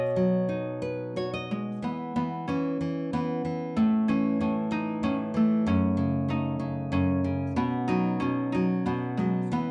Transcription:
0.00 1.79 B2 medium
0.00 1.24 B4 medium
0.00 1.44 C#5 loud
0.00 1.64 D#5 medium
0.16 1.46 F#3 medium
0.49 1.78 D#4 soft
0.82 1.13 B4 medium
1.16 1.81 F#4 medium
1.16 1.32 C#5 medium
1.33 1.79 D#5 medium
1.51 1.87 G#3 medium
1.82 2.15 E3 medium
1.82 2.15 B3 medium
2.16 2.47 E3 medium
2.16 2.24 B3 medium
2.48 2.79 E3 soft
2.48 4.08 C#4 medium
2.81 3.12 E3 soft
3.13 3.43 E3 medium
3.13 6.24 B3 medium
3.45 3.76 E3 soft
3.76 4.39 A2 medium
3.76 5.36 A3 medium
4.08 4.70 E3 medium
4.08 4.41 C#4 medium
4.41 5.02 A2 medium
4.41 4.50 C#4 medium
4.71 5.33 E3 medium
4.71 6.30 D#4 medium
5.03 5.64 A2 medium
5.03 5.12 C#4 medium
5.34 5.65 E3 medium
5.34 8.69 A3 medium
5.66 6.91 F#2 medium
5.66 6.92 C#4 medium
5.97 6.58 C#3 soft
6.28 7.52 A3 soft
6.28 7.87 D#4 medium
6.59 7.23 C#3 soft
6.92 7.54 F#2 medium
6.92 8.19 C#4 medium
7.24 7.55 C#3 soft
7.56 8.21 B2 medium
7.56 8.85 B3 medium
7.88 8.53 F#3 medium
7.88 8.52 D#4 medium
8.20 8.85 B2 medium
8.20 9.71 C#4 medium
8.52 9.18 F#3 medium
8.52 8.61 D#4 medium
8.86 9.50 B2 medium
8.86 9.52 B3 medium
9.17 9.51 F#3 soft
9.17 9.26 G#3 medium
9.52 9.71 E3 medium
9.52 9.71 B3 medium

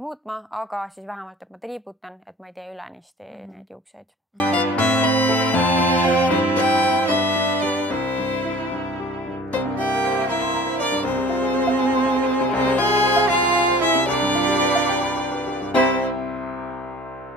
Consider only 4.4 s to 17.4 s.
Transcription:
4.40 4.76 G2 loud
4.40 4.79 B3 loud
4.40 4.68 D4 medium
4.40 4.77 D4 loud
4.40 4.51 G5 loud
4.53 4.75 F4 medium
4.53 4.76 B4 medium
4.53 4.61 F5 loud
4.78 5.52 A2 loud
4.78 7.10 C4 loud
4.78 5.53 C4 loud
4.78 5.05 E5 loud
5.03 5.44 C4 medium
5.03 5.56 B5 loud
5.29 5.51 E4 medium
5.29 5.51 A4 medium
5.53 6.28 F2 loud
5.53 6.28 F4 loud
5.53 6.06 A5 loud
5.79 6.20 C4 medium
6.04 6.28 F4 medium
6.04 6.28 C5 medium
6.04 6.30 G5 loud
6.30 7.06 G2 loud
6.30 7.10 E4 loud
6.30 6.38 C5 loud
6.56 6.98 C4 medium
6.56 7.07 G5 loud
6.82 7.06 E4 medium
6.82 7.06 C5 medium
7.08 7.88 G2 medium
7.08 7.90 B3 medium
7.08 7.90 D4 loud
7.08 7.64 E5 loud
7.36 7.79 D4 medium
7.62 7.87 G4 medium
7.62 7.88 B4 medium
7.62 7.92 D5 loud
7.90 9.49 C2 medium
7.90 9.29 E4 medium
7.90 9.10 E4 medium
7.90 8.72 C5 loud
8.18 8.61 G2 medium
8.45 8.88 E4 medium
8.72 9.15 G2 medium
8.99 9.42 G4 medium
9.27 9.53 G2 medium
9.52 11.01 C2 medium
9.52 11.01 A#3 medium
9.52 9.77 C4 medium
9.52 9.61 C5 loud
9.66 9.86 G2 medium
9.78 9.99 E4 medium
9.78 10.31 G4 loud
9.78 10.29 G5 loud
9.92 10.12 A#4 medium
10.04 10.25 C5 medium
10.16 10.37 E5 medium
10.29 10.81 E4 loud
10.29 10.79 E5 loud
10.29 10.50 A#5 medium
10.42 10.63 C6 medium
10.54 10.75 A#5 medium
10.67 10.87 C5 medium
10.80 11.04 D4 medium
10.80 11.00 A#4 medium
10.80 11.04 D5 loud
10.92 11.05 G2 medium
11.04 12.49 C2 medium
11.04 14.04 G#3 medium
11.04 12.50 C4 loud
11.04 12.51 C5 loud
11.17 11.37 C3 medium
11.29 11.49 F4 medium
11.42 11.62 G#4 medium
11.54 11.74 C5 medium
11.67 11.87 F5 medium
11.79 11.99 G#5 medium
11.91 12.12 C6 medium
12.05 12.24 G#5 medium
12.17 12.36 C5 medium
12.29 12.49 G#4 medium
12.41 12.53 C3 medium
12.53 14.04 C2 loud
12.53 12.78 C4 loud
12.53 12.80 C5 loud
12.66 12.86 C3 medium
12.78 12.99 F4 medium
12.78 13.30 G#4 loud
12.78 13.29 G#5 loud
12.91 13.11 G#4 medium
13.03 13.24 C5 medium
13.16 13.37 F5 medium
13.29 13.83 F4 loud
13.29 13.80 F5 loud
13.29 13.50 G#5 loud
13.42 13.63 C6 medium
13.55 13.76 G#5 medium
13.68 13.89 C5 medium
13.81 14.07 E4 loud
13.81 14.03 G#4 medium
13.81 14.07 E5 loud
13.95 14.08 C3 medium
14.08 15.70 C2 loud
14.08 15.48 G3 loud
14.08 15.71 D4 loud
14.08 15.71 D5 loud
14.22 14.43 G2 medium
14.35 14.56 F4 medium
14.48 14.70 G4 medium
14.62 14.83 B4 medium
14.75 14.97 F5 medium
14.89 15.11 G5 medium
15.03 15.26 B5 medium
15.17 15.40 G5 medium
15.31 15.55 B4 medium
15.46 15.69 G4 medium
15.61 15.74 G2 medium
15.74 16.04 C2 loud
15.74 16.04 C3 medium
15.74 16.04 C4 loud
15.74 16.04 E4 medium
15.74 16.05 E4 loud
15.74 16.04 G4 medium
15.74 16.04 C5 loud
15.74 16.04 C5 medium
15.74 16.04 G5 medium

